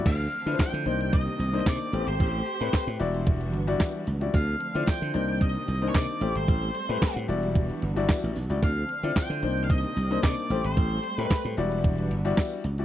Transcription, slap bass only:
\new Staff \with { instrumentName = "Slap bass" } { \clef bass \time 4/4 \key e \phrygian \tempo 4 = 112 d,8 r16 d16 r16 d16 c,4 c,8 c16 r16 a,,16 gis,,16 | a,,8 r16 a,16 r16 a,16 e,,4 g,,8 r8 cis,8 | d,8 r16 d16 r16 d16 c,4 c,8 c16 r16 a,,16 gis,,16 | a,,8 r16 a,16 r16 a,16 e,,4 g,,16 g,,16 r16 a,,16 b,,16 cis,16 |
d,8 r16 d16 r16 d16 c,4 c,8 c16 r16 a,,16 gis,,16 | a,,8 r16 a,16 r16 a,16 e,,4 g,,8 r8 cis,8 | }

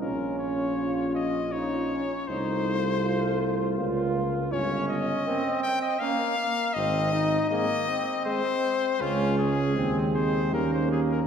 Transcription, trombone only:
\new Staff \with { instrumentName = "Trombone" } { \time 3/4 \key aes \major \tempo 4 = 80 des'4 f'4 ees'8 des'8 | ees'8 r8 f'4 f'4 | des'4 c'4 bes8 bes8 | c'8 ees'8 bes8 c'4. |
des'8 r8 c'8 aes8 bes4 | }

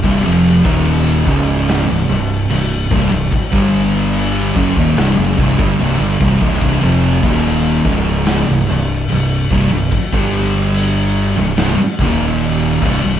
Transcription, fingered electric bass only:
\new Staff \with { instrumentName = "Fingered electric bass" } { \clef bass \time 4/4 \key c \phrygian \tempo 4 = 73 c,,16 f,,8 ees,,8. des,,8. c,,16 c,,8 c,,8 c,,16 c,,16 | r16 g,,4~ g,,16 fis,,16 ees,,16 c,,16 fis,,16 c,,16 g,,16 c,,16 g,,16 c,,16 des,,16 | c,,16 f,,8 ees,,8. des,,8. c,,16 c,,8 c,,8 c,,16 c,,16 | r16 g,,4. c,,16 c,,16 r16 ees,,4 c,,16 c,,16 | }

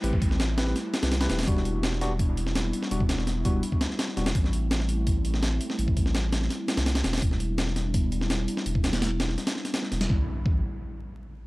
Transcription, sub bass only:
\new Staff \with { instrumentName = "Sub bass" } { \clef bass \time 4/4 \key a \minor \tempo 4 = 167 a,,2 r8. c,8. e,,8 | e,,2.~ e,,8 r8 | e,,2 r4. e,,8 | a,,2.~ a,,8 r8 |
a,,2 r8. c,8. e,,8 | e,,2.~ e,,8 r8 | e,,2 r4. e,,8 | a,,16 r8. a,,8 r2 r8 | }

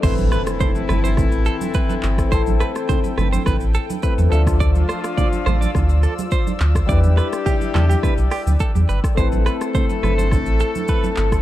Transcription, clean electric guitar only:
\new Staff \with { instrumentName = "Clean electric guitar" } { \time 4/4 \key a \minor \tempo 4 = 105 c''16 r16 b'16 r16 c''16 r16 b'16 c''16 r8 a'16 r16 b'8 r8 | c''16 r16 b'16 r16 c''16 r16 b'16 c''16 b'16 r16 a'16 r16 b'16 r16 a'16 r16 | d''16 r16 c''16 r16 d''16 r16 c''16 d''16 r8 a'16 r16 c''8 r8 | d''16 r16 b'16 r16 g'16 r16 a'16 g'16 b'16 r16 g'16 r16 a'16 r16 b'16 r16 |
c''16 r16 b'16 r16 c''16 r16 b'16 c''16 r8 a'16 r16 b'8 r8 | }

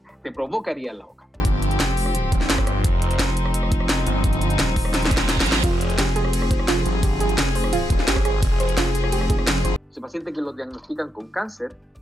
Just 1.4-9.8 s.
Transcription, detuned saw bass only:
\new Staff \with { instrumentName = "Detuned saw bass" } { \clef bass \time 4/4 \key f \minor \tempo 4 = 172 g,,4 r4. ees,,8 g,,4 | f,,4 r2 r8 g,,8~ | g,,4 r2. | f,,4 r2 r8 g,,8~ |
g,,4 r4. ees,,8 g,,4 | f,,4 r2 r8 g,,8 | }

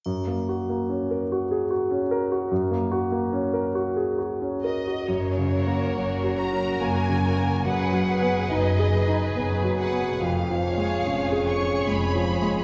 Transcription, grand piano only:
\new Staff \with { instrumentName = "Grand piano" } { \time 3/4 \key fis \major \tempo 4 = 71 fis,16 ais16 fis'16 ais16 cis'16 ais'16 fis'16 gis'16 fis'16 cis'16 ais'16 fis'16 | fis,16 ais16 fis'16 ais16 cis'16 ais'16 fis'16 gis'16 fis'16 cis'16 ais'16 fis'16 | \tuplet 3/2 { fis,8 cis8 ais8 cis'8 fis'8 cis'8 ais8 cis8 ais8 } | \tuplet 3/2 { fis,8 fis8 b8 dis'8 gis'8 dis'8 b8 fis8 b8 } |
\tuplet 3/2 { eis,8 eis8 gis8 cis'8 gis'8 cis'8 gis8 eis8 gis8 } | }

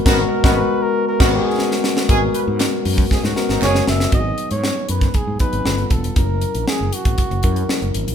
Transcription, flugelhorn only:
\new Staff \with { instrumentName = "Flugelhorn" } { \time 4/4 \key gis \minor \tempo 4 = 118 ais'8. b'8. ais'8 ais'8 gis'4 r8 | r2. cis''8 e''8 | dis''8. cis''8. b'8 gis'8 b'4 a'8 | ais'4 gis'8 fis'2 r8 | }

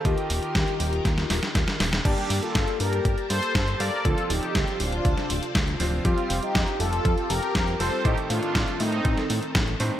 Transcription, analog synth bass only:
\new Staff \with { instrumentName = "Analog synth bass" } { \clef bass \time 4/4 \key g \minor \tempo 4 = 120 ees,8 ees,,8 ees,8 ees,,8 ees,8 ees,,8 ees,8 ees,,8 | g,,8 g,8 g,,8 g,8 g,,8 g,8 g,,8 g,8 | d,8 d,,8 d,8 d,,8 d,8 d,,8 d,8 d,,8 | f,8 f,,8 f,8 f,,8 f,8 f,,8 f,8 f,,8 |
a,,8 a,8 a,,8 a,8 a,,8 a,8 a,,8 a,8 | }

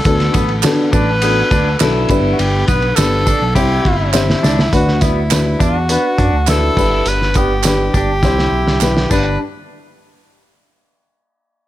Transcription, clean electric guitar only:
\new Staff \with { instrumentName = "Clean electric guitar" } { \time 4/4 \key d \mixolydian \tempo 4 = 103 r8 b8 r8 d'8 b8 d'8 e'4 | r8 b8 r8 d'8 e'4 r8 d'8 | r8 b8 r8 d'8 b8 d'8 e'4 | r8 b8 r8 d'8 e'4 r8 d'8 |
r1 | }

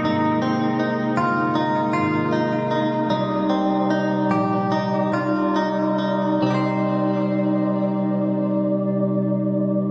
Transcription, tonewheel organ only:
\new Staff \with { instrumentName = "Tonewheel organ" } { \time 4/4 \key c \minor \tempo 4 = 72 << { <aes bes>1 | <g d''>1 | <c g ees' d''>1 | } \\ { <c ees'>1~ | <c ees'>1 | r1 | } >> }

